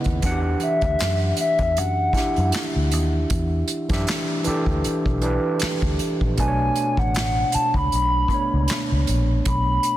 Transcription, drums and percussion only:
0, 0, Header, 1, 2, 480
1, 0, Start_track
1, 0, Tempo, 769231
1, 141, Time_signature, 4, 2, 24, 8
1, 6218, End_track
2, 0, Start_track
2, 0, Title_t, "Drums"
2, 26, Note_on_c, 9, 42, 32
2, 37, Note_on_c, 9, 36, 80
2, 89, Note_off_c, 9, 42, 0
2, 99, Note_off_c, 9, 36, 0
2, 139, Note_on_c, 9, 42, 70
2, 143, Note_on_c, 9, 36, 107
2, 202, Note_off_c, 9, 42, 0
2, 206, Note_off_c, 9, 36, 0
2, 374, Note_on_c, 9, 42, 53
2, 436, Note_off_c, 9, 42, 0
2, 508, Note_on_c, 9, 42, 30
2, 512, Note_on_c, 9, 36, 83
2, 570, Note_off_c, 9, 42, 0
2, 575, Note_off_c, 9, 36, 0
2, 618, Note_on_c, 9, 42, 52
2, 632, Note_on_c, 9, 39, 79
2, 633, Note_on_c, 9, 38, 82
2, 680, Note_off_c, 9, 42, 0
2, 694, Note_off_c, 9, 39, 0
2, 695, Note_off_c, 9, 38, 0
2, 853, Note_on_c, 9, 42, 63
2, 915, Note_off_c, 9, 42, 0
2, 989, Note_on_c, 9, 42, 33
2, 992, Note_on_c, 9, 36, 72
2, 1052, Note_off_c, 9, 42, 0
2, 1054, Note_off_c, 9, 36, 0
2, 1103, Note_on_c, 9, 42, 70
2, 1165, Note_off_c, 9, 42, 0
2, 1330, Note_on_c, 9, 36, 76
2, 1337, Note_on_c, 9, 42, 49
2, 1351, Note_on_c, 9, 38, 34
2, 1392, Note_off_c, 9, 36, 0
2, 1399, Note_off_c, 9, 42, 0
2, 1413, Note_off_c, 9, 38, 0
2, 1474, Note_on_c, 9, 42, 30
2, 1537, Note_off_c, 9, 42, 0
2, 1574, Note_on_c, 9, 42, 74
2, 1592, Note_on_c, 9, 39, 70
2, 1593, Note_on_c, 9, 38, 84
2, 1636, Note_off_c, 9, 42, 0
2, 1655, Note_off_c, 9, 39, 0
2, 1656, Note_off_c, 9, 38, 0
2, 1819, Note_on_c, 9, 42, 64
2, 1882, Note_off_c, 9, 42, 0
2, 2059, Note_on_c, 9, 42, 70
2, 2063, Note_on_c, 9, 36, 99
2, 2121, Note_off_c, 9, 42, 0
2, 2125, Note_off_c, 9, 36, 0
2, 2293, Note_on_c, 9, 42, 53
2, 2356, Note_off_c, 9, 42, 0
2, 2430, Note_on_c, 9, 42, 34
2, 2432, Note_on_c, 9, 36, 88
2, 2448, Note_on_c, 9, 38, 35
2, 2492, Note_off_c, 9, 42, 0
2, 2495, Note_off_c, 9, 36, 0
2, 2510, Note_off_c, 9, 38, 0
2, 2539, Note_on_c, 9, 42, 56
2, 2554, Note_on_c, 9, 39, 74
2, 2555, Note_on_c, 9, 38, 85
2, 2602, Note_off_c, 9, 42, 0
2, 2616, Note_off_c, 9, 39, 0
2, 2617, Note_off_c, 9, 38, 0
2, 2773, Note_on_c, 9, 42, 55
2, 2835, Note_off_c, 9, 42, 0
2, 2910, Note_on_c, 9, 36, 75
2, 2973, Note_off_c, 9, 36, 0
2, 3022, Note_on_c, 9, 42, 69
2, 3084, Note_off_c, 9, 42, 0
2, 3155, Note_on_c, 9, 36, 83
2, 3218, Note_off_c, 9, 36, 0
2, 3255, Note_on_c, 9, 42, 48
2, 3317, Note_off_c, 9, 42, 0
2, 3491, Note_on_c, 9, 42, 69
2, 3509, Note_on_c, 9, 39, 67
2, 3511, Note_on_c, 9, 38, 82
2, 3554, Note_off_c, 9, 42, 0
2, 3572, Note_off_c, 9, 39, 0
2, 3573, Note_off_c, 9, 38, 0
2, 3633, Note_on_c, 9, 36, 91
2, 3696, Note_off_c, 9, 36, 0
2, 3738, Note_on_c, 9, 42, 59
2, 3801, Note_off_c, 9, 42, 0
2, 3876, Note_on_c, 9, 36, 82
2, 3938, Note_off_c, 9, 36, 0
2, 3978, Note_on_c, 9, 42, 71
2, 3982, Note_on_c, 9, 36, 100
2, 4040, Note_off_c, 9, 42, 0
2, 4044, Note_off_c, 9, 36, 0
2, 4216, Note_on_c, 9, 42, 61
2, 4278, Note_off_c, 9, 42, 0
2, 4352, Note_on_c, 9, 36, 79
2, 4414, Note_off_c, 9, 36, 0
2, 4458, Note_on_c, 9, 42, 53
2, 4473, Note_on_c, 9, 39, 72
2, 4474, Note_on_c, 9, 38, 95
2, 4521, Note_off_c, 9, 42, 0
2, 4535, Note_off_c, 9, 39, 0
2, 4536, Note_off_c, 9, 38, 0
2, 4694, Note_on_c, 9, 42, 57
2, 4756, Note_off_c, 9, 42, 0
2, 4831, Note_on_c, 9, 36, 77
2, 4893, Note_off_c, 9, 36, 0
2, 4943, Note_on_c, 9, 42, 69
2, 5006, Note_off_c, 9, 42, 0
2, 5169, Note_on_c, 9, 36, 71
2, 5178, Note_on_c, 9, 42, 50
2, 5231, Note_off_c, 9, 36, 0
2, 5240, Note_off_c, 9, 42, 0
2, 5415, Note_on_c, 9, 42, 64
2, 5433, Note_on_c, 9, 39, 61
2, 5434, Note_on_c, 9, 38, 85
2, 5477, Note_off_c, 9, 42, 0
2, 5495, Note_off_c, 9, 39, 0
2, 5496, Note_off_c, 9, 38, 0
2, 5661, Note_on_c, 9, 42, 58
2, 5724, Note_off_c, 9, 42, 0
2, 5899, Note_on_c, 9, 42, 68
2, 5903, Note_on_c, 9, 36, 108
2, 5962, Note_off_c, 9, 42, 0
2, 5966, Note_off_c, 9, 36, 0
2, 6135, Note_on_c, 9, 42, 53
2, 6197, Note_off_c, 9, 42, 0
2, 6218, End_track
0, 0, End_of_file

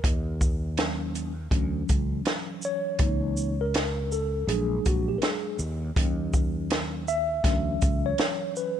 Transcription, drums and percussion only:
0, 0, Header, 1, 2, 480
1, 0, Start_track
1, 0, Tempo, 740741
1, 27, Time_signature, 4, 2, 24, 8
1, 5697, End_track
2, 0, Start_track
2, 0, Title_t, "Drums"
2, 25, Note_on_c, 9, 36, 96
2, 29, Note_on_c, 9, 42, 74
2, 90, Note_off_c, 9, 36, 0
2, 94, Note_off_c, 9, 42, 0
2, 266, Note_on_c, 9, 36, 83
2, 267, Note_on_c, 9, 82, 55
2, 330, Note_off_c, 9, 36, 0
2, 332, Note_off_c, 9, 82, 0
2, 502, Note_on_c, 9, 42, 80
2, 510, Note_on_c, 9, 38, 116
2, 567, Note_off_c, 9, 42, 0
2, 575, Note_off_c, 9, 38, 0
2, 746, Note_on_c, 9, 42, 48
2, 746, Note_on_c, 9, 82, 44
2, 811, Note_off_c, 9, 42, 0
2, 811, Note_off_c, 9, 82, 0
2, 980, Note_on_c, 9, 36, 84
2, 983, Note_on_c, 9, 42, 72
2, 1044, Note_off_c, 9, 36, 0
2, 1047, Note_off_c, 9, 42, 0
2, 1225, Note_on_c, 9, 42, 52
2, 1225, Note_on_c, 9, 82, 50
2, 1228, Note_on_c, 9, 36, 85
2, 1290, Note_off_c, 9, 42, 0
2, 1290, Note_off_c, 9, 82, 0
2, 1293, Note_off_c, 9, 36, 0
2, 1461, Note_on_c, 9, 42, 72
2, 1469, Note_on_c, 9, 38, 121
2, 1525, Note_off_c, 9, 42, 0
2, 1534, Note_off_c, 9, 38, 0
2, 1697, Note_on_c, 9, 82, 53
2, 1762, Note_off_c, 9, 82, 0
2, 1936, Note_on_c, 9, 42, 79
2, 1940, Note_on_c, 9, 36, 100
2, 2001, Note_off_c, 9, 42, 0
2, 2005, Note_off_c, 9, 36, 0
2, 2182, Note_on_c, 9, 82, 61
2, 2247, Note_off_c, 9, 82, 0
2, 2426, Note_on_c, 9, 42, 82
2, 2434, Note_on_c, 9, 38, 117
2, 2490, Note_off_c, 9, 42, 0
2, 2499, Note_off_c, 9, 38, 0
2, 2668, Note_on_c, 9, 82, 48
2, 2733, Note_off_c, 9, 82, 0
2, 2907, Note_on_c, 9, 42, 75
2, 2971, Note_off_c, 9, 42, 0
2, 3147, Note_on_c, 9, 42, 54
2, 3147, Note_on_c, 9, 82, 49
2, 3149, Note_on_c, 9, 36, 88
2, 3212, Note_off_c, 9, 42, 0
2, 3212, Note_off_c, 9, 82, 0
2, 3214, Note_off_c, 9, 36, 0
2, 3381, Note_on_c, 9, 42, 72
2, 3390, Note_on_c, 9, 38, 118
2, 3446, Note_off_c, 9, 42, 0
2, 3455, Note_off_c, 9, 38, 0
2, 3621, Note_on_c, 9, 82, 57
2, 3686, Note_off_c, 9, 82, 0
2, 3865, Note_on_c, 9, 36, 103
2, 3868, Note_on_c, 9, 42, 78
2, 3929, Note_off_c, 9, 36, 0
2, 3933, Note_off_c, 9, 42, 0
2, 4104, Note_on_c, 9, 82, 62
2, 4105, Note_on_c, 9, 36, 85
2, 4169, Note_off_c, 9, 82, 0
2, 4170, Note_off_c, 9, 36, 0
2, 4344, Note_on_c, 9, 42, 81
2, 4353, Note_on_c, 9, 38, 117
2, 4409, Note_off_c, 9, 42, 0
2, 4417, Note_off_c, 9, 38, 0
2, 4587, Note_on_c, 9, 82, 52
2, 4652, Note_off_c, 9, 82, 0
2, 4821, Note_on_c, 9, 36, 89
2, 4823, Note_on_c, 9, 42, 78
2, 4832, Note_on_c, 9, 38, 32
2, 4886, Note_off_c, 9, 36, 0
2, 4888, Note_off_c, 9, 42, 0
2, 4897, Note_off_c, 9, 38, 0
2, 5065, Note_on_c, 9, 42, 49
2, 5065, Note_on_c, 9, 82, 53
2, 5069, Note_on_c, 9, 36, 95
2, 5130, Note_off_c, 9, 42, 0
2, 5130, Note_off_c, 9, 82, 0
2, 5134, Note_off_c, 9, 36, 0
2, 5302, Note_on_c, 9, 42, 75
2, 5310, Note_on_c, 9, 38, 114
2, 5367, Note_off_c, 9, 42, 0
2, 5375, Note_off_c, 9, 38, 0
2, 5546, Note_on_c, 9, 82, 54
2, 5611, Note_off_c, 9, 82, 0
2, 5697, End_track
0, 0, End_of_file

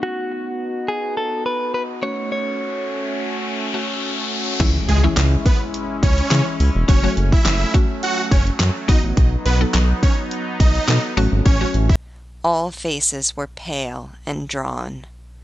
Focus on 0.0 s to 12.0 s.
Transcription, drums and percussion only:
0, 0, Header, 1, 2, 480
1, 0, Start_track
1, 0, Key_signature, 4, "minor"
1, 0, Tempo, 571429
1, 24, Time_signature, 4, 2, 24, 8
1, 10043, End_track
2, 0, Start_track
2, 0, Title_t, "Drums"
2, 3864, Note_on_c, 9, 36, 114
2, 3864, Note_on_c, 9, 42, 95
2, 3864, Note_on_c, 9, 49, 109
2, 3948, Note_off_c, 9, 36, 0
2, 3948, Note_off_c, 9, 42, 0
2, 3948, Note_off_c, 9, 49, 0
2, 4104, Note_on_c, 9, 42, 80
2, 4188, Note_off_c, 9, 42, 0
2, 4339, Note_on_c, 9, 38, 86
2, 4343, Note_on_c, 9, 42, 89
2, 4345, Note_on_c, 9, 39, 112
2, 4423, Note_off_c, 9, 38, 0
2, 4427, Note_off_c, 9, 42, 0
2, 4429, Note_off_c, 9, 39, 0
2, 4583, Note_on_c, 9, 36, 101
2, 4585, Note_on_c, 9, 42, 72
2, 4667, Note_off_c, 9, 36, 0
2, 4669, Note_off_c, 9, 42, 0
2, 4823, Note_on_c, 9, 42, 90
2, 4907, Note_off_c, 9, 42, 0
2, 5064, Note_on_c, 9, 36, 98
2, 5066, Note_on_c, 9, 42, 93
2, 5148, Note_off_c, 9, 36, 0
2, 5150, Note_off_c, 9, 42, 0
2, 5191, Note_on_c, 9, 42, 57
2, 5275, Note_off_c, 9, 42, 0
2, 5298, Note_on_c, 9, 38, 92
2, 5303, Note_on_c, 9, 42, 103
2, 5304, Note_on_c, 9, 39, 113
2, 5382, Note_off_c, 9, 38, 0
2, 5387, Note_off_c, 9, 42, 0
2, 5388, Note_off_c, 9, 39, 0
2, 5546, Note_on_c, 9, 46, 87
2, 5630, Note_off_c, 9, 46, 0
2, 5784, Note_on_c, 9, 36, 123
2, 5784, Note_on_c, 9, 42, 99
2, 5868, Note_off_c, 9, 36, 0
2, 5868, Note_off_c, 9, 42, 0
2, 6024, Note_on_c, 9, 42, 81
2, 6108, Note_off_c, 9, 42, 0
2, 6152, Note_on_c, 9, 36, 96
2, 6236, Note_off_c, 9, 36, 0
2, 6259, Note_on_c, 9, 38, 90
2, 6264, Note_on_c, 9, 42, 91
2, 6265, Note_on_c, 9, 39, 116
2, 6343, Note_off_c, 9, 38, 0
2, 6348, Note_off_c, 9, 42, 0
2, 6349, Note_off_c, 9, 39, 0
2, 6504, Note_on_c, 9, 36, 100
2, 6505, Note_on_c, 9, 42, 72
2, 6588, Note_off_c, 9, 36, 0
2, 6589, Note_off_c, 9, 42, 0
2, 6745, Note_on_c, 9, 42, 90
2, 6829, Note_off_c, 9, 42, 0
2, 6984, Note_on_c, 9, 36, 99
2, 6988, Note_on_c, 9, 42, 88
2, 7068, Note_off_c, 9, 36, 0
2, 7072, Note_off_c, 9, 42, 0
2, 7112, Note_on_c, 9, 42, 56
2, 7196, Note_off_c, 9, 42, 0
2, 7219, Note_on_c, 9, 38, 89
2, 7225, Note_on_c, 9, 39, 115
2, 7225, Note_on_c, 9, 42, 101
2, 7303, Note_off_c, 9, 38, 0
2, 7309, Note_off_c, 9, 39, 0
2, 7309, Note_off_c, 9, 42, 0
2, 7465, Note_on_c, 9, 36, 103
2, 7466, Note_on_c, 9, 46, 91
2, 7549, Note_off_c, 9, 36, 0
2, 7550, Note_off_c, 9, 46, 0
2, 7704, Note_on_c, 9, 42, 101
2, 7705, Note_on_c, 9, 36, 115
2, 7788, Note_off_c, 9, 42, 0
2, 7789, Note_off_c, 9, 36, 0
2, 7943, Note_on_c, 9, 42, 77
2, 8027, Note_off_c, 9, 42, 0
2, 8179, Note_on_c, 9, 38, 89
2, 8184, Note_on_c, 9, 42, 93
2, 8185, Note_on_c, 9, 39, 118
2, 8263, Note_off_c, 9, 38, 0
2, 8268, Note_off_c, 9, 42, 0
2, 8269, Note_off_c, 9, 39, 0
2, 8424, Note_on_c, 9, 36, 104
2, 8426, Note_on_c, 9, 42, 74
2, 8508, Note_off_c, 9, 36, 0
2, 8510, Note_off_c, 9, 42, 0
2, 8663, Note_on_c, 9, 42, 91
2, 8747, Note_off_c, 9, 42, 0
2, 8904, Note_on_c, 9, 36, 98
2, 8906, Note_on_c, 9, 42, 88
2, 8988, Note_off_c, 9, 36, 0
2, 8990, Note_off_c, 9, 42, 0
2, 9032, Note_on_c, 9, 42, 59
2, 9116, Note_off_c, 9, 42, 0
2, 9139, Note_on_c, 9, 38, 86
2, 9145, Note_on_c, 9, 39, 115
2, 9145, Note_on_c, 9, 42, 96
2, 9223, Note_off_c, 9, 38, 0
2, 9229, Note_off_c, 9, 39, 0
2, 9229, Note_off_c, 9, 42, 0
2, 9386, Note_on_c, 9, 46, 91
2, 9470, Note_off_c, 9, 46, 0
2, 9624, Note_on_c, 9, 36, 121
2, 9624, Note_on_c, 9, 42, 100
2, 9708, Note_off_c, 9, 36, 0
2, 9708, Note_off_c, 9, 42, 0
2, 9863, Note_on_c, 9, 42, 80
2, 9947, Note_off_c, 9, 42, 0
2, 9992, Note_on_c, 9, 36, 97
2, 10043, Note_off_c, 9, 36, 0
2, 10043, End_track
0, 0, End_of_file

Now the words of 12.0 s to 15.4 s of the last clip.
All faces were pale and drawn.